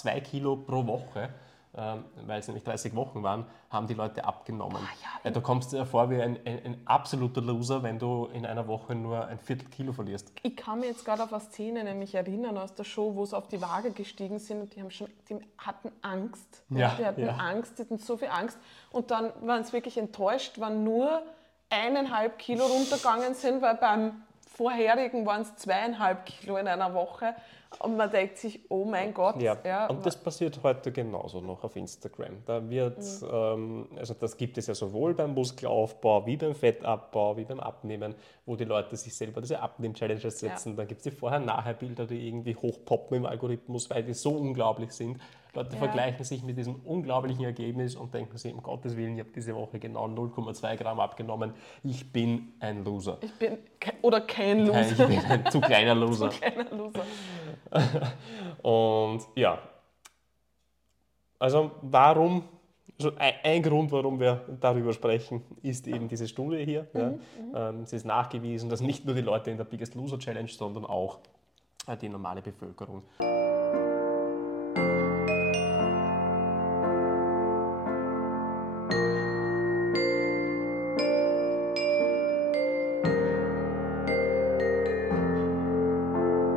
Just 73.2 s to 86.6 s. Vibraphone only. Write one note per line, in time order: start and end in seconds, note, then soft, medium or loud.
73.22 74.21 D5 medium
74.76 74.99 C5 medium
75.28 75.54 D#5 loud
75.54 77.57 F5 loud
78.91 79.97 A#4 medium
79.95 80.94 C5 medium
80.99 81.71 D5 loud
81.76 82.55 D5 loud
82.54 83.01 C5 medium
83.05 84.04 A#4 medium
84.08 84.55 C5 medium
84.60 84.86 A#4 medium
84.86 86.11 A4 medium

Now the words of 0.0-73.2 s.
2 Kilo pro Woche, weil es nämlich 30 Wochen waren, haben die Leute abgenommen. ja, du kommst dir vor wie ein, ein, ein absoluter Loser, wenn du in einer Woche nur ein Viertel Kilo verlierst. Ich kann mich jetzt gerade auf eine Szene nämlich erinnern aus der Show, wo sie auf die Waage gestiegen sind und die, haben schon, die hatten Angst. Ja, die hatten ja. Angst, die hatten so viel Angst. Und dann waren sie wirklich enttäuscht, wann nur eineinhalb Kilo runtergegangen sind, weil beim vorherigen waren es zweieinhalb Kilo in einer Woche. Und man denkt sich, oh mein Gott. Ja, und das passiert heute genauso noch auf Instagram. Da wird, Mhm. ähm, also das gibt es ja sowohl beim Muskelaufbau, wie beim Fettabbau, wie beim Abnehmen, wo die Leute sich selber diese Abnehm-Challenges setzen. Dann gibt es die Vorher-Nachher-Bilder, die irgendwie hochpoppen im Algorithmus, weil die so unglaublich sind. Leute Ja. vergleichen sich mit diesem unglaublichen Ergebnis und denken sich, um Gottes Willen, ich habe diese Woche genau 0,2 Gramm abgenommen. Ich bin ein Loser. ich bin, oder kein Nein, Loser. ich bin ein zu kleiner Loser. Keiner Loser. Und ja, also warum, also ein, Grund, warum wir darüber sprechen, ist eben diese Studie hier. Ja. Ähm, es ist nachgewiesen, dass nicht nur die Leute in der Biggest Loser Challenge, sondern auch die normale Bevölkerung